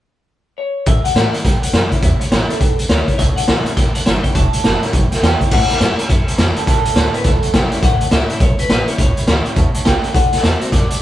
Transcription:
0.58 C#5
0.86 A1 A2 E5, kick, closed hi-hat
1.04 F#5, muted upright bass stroke, closed hi-hat
1.14 A2 E3 G3 C#4 E4, snare, closed hi-hat
1.33 muted upright bass stroke, closed hi-hat
1.45 E2 G2 G5, kick, snare, closed hi-hat
1.62 F#5, muted upright bass stroke, closed hi-hat
1.73 F#2 E3 G3 C#4 E4, snare, closed hi-hat
1.91 C#4 E4, kick, closed hi-hat
2.02 E2 A2 E5, kick, closed hi-hat
2.20 C#5, muted upright bass stroke, closed hi-hat
2.31 A1 E3 G3 C#4 E4, snare, closed hi-hat
2.49 C#4 E4 A4, closed hi-hat
2.60 E2, kick, closed hi-hat
2.79 closed hi-hat
2.89 D2 E3 G3 C#4 E4 C#5, snare, closed hi-hat
3.08 muted upright bass stroke, kick, closed hi-hat
3.18 C#2 A2 C#5 E5 A5, kick, closed hi-hat
3.36 C#5 E5 F#5 A5, muted upright bass stroke, closed hi-hat
3.47 B1 E3 G3 C#4 E4 C#5 E5 A5, snare, closed hi-hat
3.65 C#4 E4 C#5 E5 A5, muted upright bass stroke, closed hi-hat
3.77 A1 E2 C#5 E5 G5 A5, kick, snare, closed hi-hat
3.94 C#5 E5 F#5 A5, muted upright bass stroke, closed hi-hat
4.05 G1 E3 G3 C#4 E4 C#5 E5 A5, snare, closed hi-hat
4.23 C#4 E4 C#5 E5 F#5 G5, kick, closed hi-hat
4.34 E1 A2 C#5 E5 A5, kick, closed hi-hat
4.52 C#5 E5 A5, closed hi-hat
4.63 F#1 E3 G3 C#4 E4 C#5 A5, snare, closed hi-hat
4.81 C#4 E4 C#5 E5 F#5, muted upright bass stroke, snare, closed hi-hat
4.93 G1 E2 C#5 E5 G5, kick, closed hi-hat
5.11 C#5 E5 G5, snare, closed hi-hat
5.22 E2 E3 G3 C#4 E4 C#5 E5 G5 A5, snare, closed hi-hat
5.40 C#4 E4 C#5 E5 A5, kick, closed hi-hat
5.51 A2 C#5 E5 F#5 A5, kick, snare, crash
5.70 C#5 E5 B5, snare, closed hi-hat
5.80 G2 E3 G3 C#4 E4 C#5 E5 F#5, snare, closed hi-hat
5.98 C#4 E4 C#5 E5 A5, muted upright bass stroke, closed hi-hat
6.09 E2 F#2 C#5 E5 A5, kick, closed hi-hat
6.28 C#5 E5 A5, muted upright bass stroke, closed hi-hat
6.38 F2 E3 G3 C#4 E4 C#5 E5 A5, snare, closed hi-hat
6.56 C#4 E4 A4 C#5 E5 G5, muted upright bass stroke, closed hi-hat
6.67 E2 A2 A4 C#5 E5 A5, kick, snare, closed hi-hat
6.84 C#5 E5, closed hi-hat
6.95 D2 E3 G3 C#4 E4 C#5 E5 A5, snare, closed hi-hat
7.13 C#4 E4 B4 C#5 E5 G5, closed hi-hat
7.24 C#2 E2 A4 C#5 E5 A5, kick, snare, closed hi-hat
7.42 C#5 E5 F#5, muted upright bass stroke, closed hi-hat
7.53 B1 E3 G3 C#4 E4 C#5 E5 G5 A5, kick, snare, closed hi-hat
7.72 C#4 E4 C#5 E5 A5, muted upright bass stroke, closed hi-hat
7.82 A1 A2 C#5 E5 F#5 G5, kick, snare, closed hi-hat
8.01 C#5 E5 A5, muted upright bass stroke, closed hi-hat
8.11 C#2 E3 G3 C#4 E4 C#5 E5 A5, snare, closed hi-hat
8.29 C#4 E4 C#5 E5 A5, muted upright bass stroke, closed hi-hat
8.40 B1 E2 C#5 E5 A5, kick, closed hi-hat
8.58 B4 C#5 E5 A5, muted upright bass stroke, closed hi-hat
8.69 A1 E3 G3 C#4 E4 B4 C#5 E5 A5, snare, closed hi-hat
8.87 C#4 E4 C#5 E5 A5, muted upright bass stroke, closed hi-hat
8.98 C#2 A2 C#5 E5 A5, kick, closed hi-hat
9.17 C#5 E5 B5, muted upright bass stroke, closed hi-hat
9.27 D2 E3 G3 C#4 E4 C#5 E5 A5, snare, closed hi-hat
9.45 C#4 E4 C#5 E5 G5, closed hi-hat
9.55 E2 B2 C#5 E5 A5, kick, closed hi-hat
9.74 C#5 E5 A5, muted upright bass stroke, closed hi-hat
9.85 C#2 C#3 C#5 G5 B5, kick, snare, closed hi-hat
10.04 C#5 E5 A5, muted upright bass stroke, closed hi-hat
10.14 D2 D3 D5 F#5 A5, kick, closed hi-hat
10.31 D5 F#5 A5, snare, closed hi-hat
10.43 E2 D3 A3 C4 F#4 D5 E5 F#5 C6, snare, closed hi-hat
10.61 C4 F#4 D5 F#5 C6, muted upright bass stroke, closed hi-hat
10.72 F#2 A2 D5 F#5 A5, kick, snare, closed hi-hat
10.89 D5 F#5 A5, muted upright bass stroke, closed hi-hat

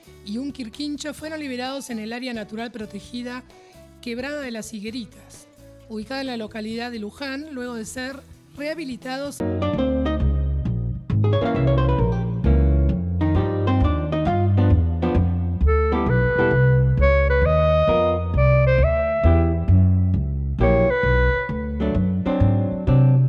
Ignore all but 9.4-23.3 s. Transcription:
Already playing: F#2 F#3 A#3 D#4
9.62 D4 D5
9.73 D2
9.78 C4 C5
10.05 D#4 D#5
10.20 C#2
10.65 A#1
10.95 muted upright bass stroke
11.10 G#1
11.24 G#4
11.33 C#5
11.40 E3 A#3 C#4, muted upright bass stroke
11.46 F5
11.55 C2 E5
11.67 C#5
11.78 C5
11.89 B4
11.99 A#1 A#4
12.12 G4
12.44 C#2 E3 A#3 C#4
12.89 F2
13.21 D#3 D#4
13.35 G2 F3 G3 D#4 G4
13.67 C4 C5
13.80 D#2 D4
13.84 D5
14.12 D#4 D#5
14.25 G2 F4 F5
14.57 F3 B3 D4
14.70 E2
15.02 F3 B3 D4
15.15 F2
15.61 D2
15.66 A4
15.92 G3 B3 E4 G4 A4
16.06 B1 B4
16.21 G1
16.36 E1 G3 B3 E4 A4
16.51 C2
16.97 C#2
17.02 C#5
17.30 B4
17.41 D#2
17.45 D#5
17.87 F2 B3 F4 A#4
18.34 C2 D5
18.67 C5
18.78 D2
18.84 E5
19.23 E2 B3 E4 G4
19.68 F#2
20.14 C#2
20.59 A#1 F#3 A#3 E4 G4
20.63 C#5
20.89 B4, muted upright bass stroke
21.03 B1
21.34 muted upright bass stroke
21.49 D2
21.80 F#3 A3 D4
21.94 F#2
22.25 F#3 C4 D4, muted upright bass stroke
22.40 G#2
22.71 muted upright bass stroke
22.87 C3 F#3 C4 D4

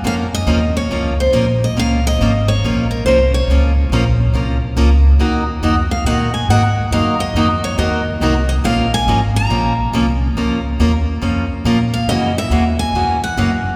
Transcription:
0.03 F2 F3 A#3 C#4 F4 A#4 F5
0.34 D#5
0.46 D#2 F3 A#3 C#4 F4 A#4
0.77 C#5
0.89 C#2 F3 A#3 C#4 F4 A#4
1.20 C5
1.32 A#1 F3 A#3 C#4 F4 A#4
1.64 D#5
1.75 C#2 F3 A#3 C#4 F4 A#4
1.79 F5
2.07 D#5
2.19 G#1 F3 A#3 C#4 F4 A#4
2.48 C#5
2.62 A#1 F3 A#3 C#4 F4 A#4
2.91 A#4
3.05 C2 F3 A#3 C#4 F4 A#4 C5
3.34 C#5
3.47 C#2 F3 A#3 C#4
3.51 F4 A#4
3.90 A#1 F3 A#3 C#4 F4 A#4
4.33 C2 F3 A#3 C#4 F4 A#4
4.76 C#2 F3 A#3 C#4 F4 A#4
5.19 D#2 D#3 A#3 D#4 F#4 A#4
5.62 F2 D#3 A#3 D#4 F#4 A#4
5.91 F5
6.04 A#2 D#3 A#3 D#4 F#4 A#4 F#5
6.34 G#5
6.48 G#2 D#3 A#3 D#4 F#4 A#4 F#5
6.76 muted upright bass stroke
6.91 F#2 D#3 A#3 D#4 F#4 A#4 F5
7.20 D#5
7.34 F2 D#3 A#3 D#4 F#4 A#4
7.64 C#5
7.77 D#2 D#3 A#3 D#4 F#4 A#4 D#5
8.20 C2 D#3 A#3 D#4 F#4 A#4
8.49 D#5
8.64 A#1 F3 A#3 C#4 F4 A#4 F5
8.94 G#5
9.06 G#1 F3 A#3 C#4 F4 A#4
9.36 A#5
9.49 A#1 F3 A#3 C#4 F4 A#4
9.92 C2 F3 A#3 C#4 F4 A#4
10.35 C#2 F3 A#3 C#4 F4 A#4
10.79 D#2 F3 A#3 C#4 F4 A#4
11.22 F2 F3 A#3 C#4 F4 A#4
11.64 A#2 F3 A#3 C#4 F4 A#4
11.94 F5
12.07 F#2 C#3 E3 A#3 C#4 F#4 D#5
12.38 E5
12.50 D#2 C#3 E3 A#3 C#4 F#4
12.79 G#5
12.93 E2 C#3 E3 A#3 C#4 F#4
13.24 F#5
13.37 F#2 C#3 E3 A#3 C#4 F#4
13.66 muted upright bass stroke

